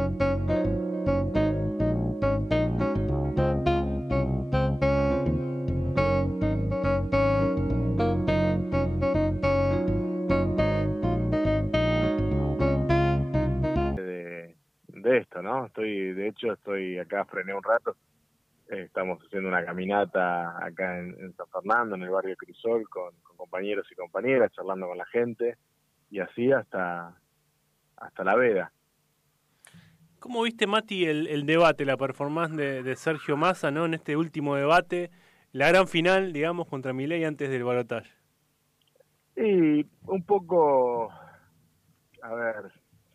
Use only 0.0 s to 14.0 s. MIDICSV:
0, 0, Header, 1, 4, 480
1, 0, Start_track
1, 0, Key_signature, -5, "major"
1, 0, Tempo, 576923
1, 1126, Time_signature, 4, 2, 24, 8
1, 11623, End_track
2, 0, Start_track
2, 0, Title_t, "Tine electric piano"
2, 0, Program_c, 0, 4
2, 0, Control_c, 0, 64, 127
2, 0, Note_on_c, 0, 54, 78
2, 0, Note_on_c, 0, 63, 70
2, 0, Note_on_c, 0, 65, 72
2, 0, Note_on_c, 0, 73, 86
2, 395, Note_off_c, 0, 54, 0
2, 395, Note_on_c, 0, 54, 75
2, 402, Note_off_c, 0, 63, 0
2, 402, Note_on_c, 0, 63, 68
2, 409, Note_off_c, 0, 65, 0
2, 409, Note_on_c, 0, 65, 66
2, 416, Note_on_c, 0, 72, 69
2, 470, Note_off_c, 0, 72, 0
2, 470, Note_off_c, 0, 73, 0
2, 470, Note_on_c, 0, 73, 86
2, 847, Note_off_c, 0, 54, 0
2, 851, Note_off_c, 0, 63, 0
2, 854, Note_off_c, 0, 65, 0
2, 885, Note_off_c, 0, 73, 0
2, 1116, Note_on_c, 0, 56, 75
2, 1122, Note_on_c, 0, 63, 67
2, 1130, Note_on_c, 0, 66, 67
2, 1136, Note_on_c, 0, 73, 85
2, 1138, Control_c, 0, 64, 0
2, 1294, Control_c, 0, 64, 127
2, 1723, Note_off_c, 0, 56, 0
2, 1726, Note_off_c, 0, 63, 0
2, 1730, Note_off_c, 0, 66, 0
2, 1733, Note_off_c, 0, 73, 0
2, 2315, Note_on_c, 0, 56, 75
2, 2323, Note_on_c, 0, 63, 69
2, 2329, Note_on_c, 0, 66, 69
2, 2336, Note_on_c, 0, 73, 83
2, 2768, Note_off_c, 0, 56, 0
2, 2771, Note_off_c, 0, 63, 0
2, 2775, Note_off_c, 0, 66, 0
2, 2778, Note_off_c, 0, 73, 0
2, 2796, Note_on_c, 0, 49, 76
2, 2803, Note_on_c, 0, 60, 70
2, 2810, Note_on_c, 0, 65, 72
2, 2815, Control_c, 0, 64, 0
2, 2816, Note_on_c, 0, 75, 86
2, 2986, Control_c, 0, 64, 127
2, 3574, Note_off_c, 0, 49, 0
2, 3577, Note_off_c, 0, 60, 0
2, 3580, Note_off_c, 0, 65, 0
2, 3584, Note_off_c, 0, 75, 0
2, 4236, Note_on_c, 0, 49, 75
2, 4242, Note_on_c, 0, 60, 68
2, 4249, Note_on_c, 0, 65, 67
2, 4257, Note_on_c, 0, 72, 81
2, 4688, Note_off_c, 0, 49, 0
2, 4691, Note_off_c, 0, 60, 0
2, 4695, Note_off_c, 0, 65, 0
2, 4698, Note_off_c, 0, 72, 0
2, 4955, Note_on_c, 0, 54, 74
2, 4962, Note_on_c, 0, 61, 70
2, 4969, Note_on_c, 0, 63, 67
2, 4976, Control_c, 0, 64, 0
2, 4976, Note_on_c, 0, 69, 64
2, 5030, Note_off_c, 0, 69, 0
2, 5030, Note_on_c, 0, 70, 78
2, 5132, Control_c, 0, 64, 127
2, 5563, Note_off_c, 0, 54, 0
2, 5566, Note_off_c, 0, 61, 0
2, 5570, Note_off_c, 0, 63, 0
2, 5601, Note_off_c, 0, 70, 0
2, 6155, Note_on_c, 0, 54, 72
2, 6161, Note_on_c, 0, 61, 72
2, 6168, Note_on_c, 0, 63, 65
2, 6175, Note_on_c, 0, 70, 83
2, 6461, Note_off_c, 0, 54, 0
2, 6465, Note_off_c, 0, 61, 0
2, 6468, Note_off_c, 0, 63, 0
2, 6472, Note_off_c, 0, 70, 0
2, 6635, Note_on_c, 0, 54, 76
2, 6643, Note_on_c, 0, 63, 70
2, 6649, Note_on_c, 0, 65, 72
2, 6656, Control_c, 0, 64, 0
2, 6656, Note_on_c, 0, 73, 84
2, 6788, Control_c, 0, 64, 127
2, 7413, Note_off_c, 0, 54, 0
2, 7417, Note_off_c, 0, 63, 0
2, 7420, Note_off_c, 0, 65, 0
2, 7424, Note_off_c, 0, 73, 0
2, 8074, Note_on_c, 0, 54, 76
2, 8081, Note_on_c, 0, 63, 67
2, 8088, Note_on_c, 0, 65, 72
2, 8095, Note_on_c, 0, 73, 81
2, 8381, Note_off_c, 0, 54, 0
2, 8385, Note_off_c, 0, 63, 0
2, 8388, Note_off_c, 0, 65, 0
2, 8392, Note_off_c, 0, 73, 0
2, 8554, Note_on_c, 0, 54, 66
2, 8561, Note_on_c, 0, 63, 63
2, 8568, Note_on_c, 0, 65, 64
2, 8575, Note_on_c, 0, 75, 78
2, 8717, Note_off_c, 0, 54, 0
2, 8720, Note_off_c, 0, 63, 0
2, 8724, Note_off_c, 0, 65, 0
2, 8727, Note_off_c, 0, 75, 0
2, 8794, Note_on_c, 0, 56, 74
2, 8800, Note_on_c, 0, 63, 68
2, 8807, Note_on_c, 0, 66, 69
2, 8814, Note_on_c, 0, 73, 85
2, 8816, Control_c, 0, 64, 0
2, 8970, Control_c, 0, 64, 127
2, 9402, Note_off_c, 0, 56, 0
2, 9406, Note_off_c, 0, 63, 0
2, 9409, Note_off_c, 0, 66, 0
2, 9413, Note_off_c, 0, 73, 0
2, 9993, Note_on_c, 0, 56, 73
2, 10000, Note_on_c, 0, 63, 68
2, 10008, Note_on_c, 0, 66, 70
2, 10014, Note_on_c, 0, 73, 82
2, 10301, Note_off_c, 0, 56, 0
2, 10304, Note_off_c, 0, 63, 0
2, 10308, Note_off_c, 0, 66, 0
2, 10311, Note_off_c, 0, 73, 0
2, 10473, Note_on_c, 0, 49, 81
2, 10480, Note_on_c, 0, 60, 72
2, 10487, Note_on_c, 0, 65, 74
2, 10494, Note_on_c, 0, 74, 69
2, 10495, Control_c, 0, 64, 0
2, 10548, Note_on_c, 0, 75, 84
2, 10549, Note_off_c, 0, 74, 0
2, 10643, Control_c, 0, 64, 127
2, 11252, Note_off_c, 0, 49, 0
2, 11255, Note_off_c, 0, 60, 0
2, 11259, Note_off_c, 0, 65, 0
2, 11289, Note_off_c, 0, 75, 0
2, 11623, End_track
3, 0, Start_track
3, 0, Title_t, "Tenor saxophone"
3, 0, Program_c, 1, 66
3, 170, Note_on_c, 1, 61, 85
3, 280, Note_off_c, 1, 61, 0
3, 411, Note_on_c, 1, 63, 74
3, 521, Note_off_c, 1, 63, 0
3, 890, Note_on_c, 1, 61, 78
3, 1000, Note_off_c, 1, 61, 0
3, 1130, Note_on_c, 1, 63, 95
3, 1240, Note_off_c, 1, 63, 0
3, 1502, Note_on_c, 1, 63, 74
3, 1592, Note_off_c, 1, 63, 0
3, 1850, Note_on_c, 1, 61, 80
3, 1960, Note_off_c, 1, 61, 0
3, 2091, Note_on_c, 1, 63, 94
3, 2201, Note_off_c, 1, 63, 0
3, 2332, Note_on_c, 1, 61, 76
3, 2441, Note_off_c, 1, 61, 0
3, 2811, Note_on_c, 1, 60, 81
3, 2921, Note_off_c, 1, 60, 0
3, 3051, Note_on_c, 1, 65, 95
3, 3161, Note_off_c, 1, 65, 0
3, 3423, Note_on_c, 1, 61, 79
3, 3512, Note_off_c, 1, 61, 0
3, 3771, Note_on_c, 1, 60, 86
3, 3881, Note_off_c, 1, 60, 0
3, 4011, Note_on_c, 1, 61, 96
3, 4358, Note_off_c, 1, 61, 0
3, 4971, Note_on_c, 1, 61, 107
3, 5173, Note_off_c, 1, 61, 0
3, 5343, Note_on_c, 1, 63, 73
3, 5433, Note_off_c, 1, 63, 0
3, 5583, Note_on_c, 1, 61, 69
3, 5672, Note_off_c, 1, 61, 0
3, 5691, Note_on_c, 1, 61, 89
3, 5801, Note_off_c, 1, 61, 0
3, 5931, Note_on_c, 1, 61, 108
3, 6278, Note_off_c, 1, 61, 0
3, 6651, Note_on_c, 1, 58, 86
3, 6761, Note_off_c, 1, 58, 0
3, 6890, Note_on_c, 1, 63, 94
3, 7092, Note_off_c, 1, 63, 0
3, 7262, Note_on_c, 1, 61, 78
3, 7352, Note_off_c, 1, 61, 0
3, 7503, Note_on_c, 1, 61, 73
3, 7592, Note_off_c, 1, 61, 0
3, 7610, Note_on_c, 1, 63, 73
3, 7720, Note_off_c, 1, 63, 0
3, 7849, Note_on_c, 1, 61, 98
3, 8197, Note_off_c, 1, 61, 0
3, 8569, Note_on_c, 1, 61, 87
3, 8680, Note_off_c, 1, 61, 0
3, 8810, Note_on_c, 1, 63, 99
3, 9012, Note_off_c, 1, 63, 0
3, 9183, Note_on_c, 1, 65, 72
3, 9272, Note_off_c, 1, 65, 0
3, 9423, Note_on_c, 1, 63, 78
3, 9512, Note_off_c, 1, 63, 0
3, 9531, Note_on_c, 1, 63, 85
3, 9641, Note_off_c, 1, 63, 0
3, 9771, Note_on_c, 1, 63, 109
3, 10118, Note_off_c, 1, 63, 0
3, 10491, Note_on_c, 1, 61, 83
3, 10601, Note_off_c, 1, 61, 0
3, 10731, Note_on_c, 1, 65, 103
3, 10933, Note_off_c, 1, 65, 0
3, 11103, Note_on_c, 1, 63, 76
3, 11192, Note_off_c, 1, 63, 0
3, 11342, Note_on_c, 1, 63, 75
3, 11432, Note_off_c, 1, 63, 0
3, 11451, Note_on_c, 1, 65, 80
3, 11561, Note_off_c, 1, 65, 0
3, 11623, End_track
4, 0, Start_track
4, 0, Title_t, "Fretless electric bass"
4, 0, Program_c, 2, 35
4, 0, Note_on_c, 2, 30, 85
4, 94, Note_off_c, 2, 30, 0
4, 165, Note_on_c, 2, 30, 86
4, 427, Note_off_c, 2, 30, 0
4, 537, Note_on_c, 2, 32, 87
4, 613, Note_off_c, 2, 32, 0
4, 885, Note_on_c, 2, 30, 83
4, 1054, Note_off_c, 2, 30, 0
4, 1125, Note_on_c, 2, 32, 103
4, 1388, Note_off_c, 2, 32, 0
4, 1497, Note_on_c, 2, 34, 88
4, 1743, Note_off_c, 2, 34, 0
4, 1845, Note_on_c, 2, 32, 94
4, 2015, Note_off_c, 2, 32, 0
4, 2085, Note_on_c, 2, 34, 94
4, 2348, Note_off_c, 2, 34, 0
4, 2457, Note_on_c, 2, 32, 87
4, 2534, Note_off_c, 2, 32, 0
4, 2565, Note_on_c, 2, 37, 96
4, 2735, Note_off_c, 2, 37, 0
4, 2805, Note_on_c, 2, 37, 101
4, 2974, Note_off_c, 2, 37, 0
4, 3045, Note_on_c, 2, 37, 102
4, 3308, Note_off_c, 2, 37, 0
4, 3417, Note_on_c, 2, 36, 86
4, 3663, Note_off_c, 2, 36, 0
4, 3765, Note_on_c, 2, 37, 95
4, 3935, Note_off_c, 2, 37, 0
4, 4005, Note_on_c, 2, 37, 92
4, 4268, Note_off_c, 2, 37, 0
4, 4378, Note_on_c, 2, 39, 89
4, 4454, Note_off_c, 2, 39, 0
4, 4726, Note_on_c, 2, 29, 94
4, 4895, Note_off_c, 2, 29, 0
4, 4966, Note_on_c, 2, 30, 93
4, 5228, Note_off_c, 2, 30, 0
4, 5337, Note_on_c, 2, 32, 87
4, 5583, Note_off_c, 2, 32, 0
4, 5685, Note_on_c, 2, 30, 87
4, 5855, Note_off_c, 2, 30, 0
4, 5926, Note_on_c, 2, 32, 89
4, 6188, Note_off_c, 2, 32, 0
4, 6297, Note_on_c, 2, 30, 86
4, 6374, Note_off_c, 2, 30, 0
4, 6406, Note_on_c, 2, 34, 100
4, 6645, Note_off_c, 2, 34, 0
4, 6645, Note_on_c, 2, 30, 102
4, 6815, Note_off_c, 2, 30, 0
4, 6885, Note_on_c, 2, 30, 103
4, 7148, Note_off_c, 2, 30, 0
4, 7257, Note_on_c, 2, 29, 94
4, 7503, Note_off_c, 2, 29, 0
4, 7605, Note_on_c, 2, 30, 88
4, 7774, Note_off_c, 2, 30, 0
4, 7845, Note_on_c, 2, 30, 89
4, 8108, Note_off_c, 2, 30, 0
4, 8217, Note_on_c, 2, 32, 88
4, 8293, Note_off_c, 2, 32, 0
4, 8565, Note_on_c, 2, 30, 91
4, 8734, Note_off_c, 2, 30, 0
4, 8805, Note_on_c, 2, 32, 108
4, 9067, Note_off_c, 2, 32, 0
4, 9177, Note_on_c, 2, 34, 86
4, 9422, Note_off_c, 2, 34, 0
4, 9525, Note_on_c, 2, 32, 95
4, 9694, Note_off_c, 2, 32, 0
4, 9765, Note_on_c, 2, 34, 96
4, 10028, Note_off_c, 2, 34, 0
4, 10137, Note_on_c, 2, 32, 85
4, 10213, Note_off_c, 2, 32, 0
4, 10245, Note_on_c, 2, 37, 94
4, 10414, Note_off_c, 2, 37, 0
4, 10485, Note_on_c, 2, 37, 101
4, 10654, Note_off_c, 2, 37, 0
4, 10725, Note_on_c, 2, 37, 106
4, 10987, Note_off_c, 2, 37, 0
4, 11097, Note_on_c, 2, 36, 89
4, 11342, Note_off_c, 2, 36, 0
4, 11445, Note_on_c, 2, 37, 96
4, 11614, Note_off_c, 2, 37, 0
4, 11623, End_track
0, 0, End_of_file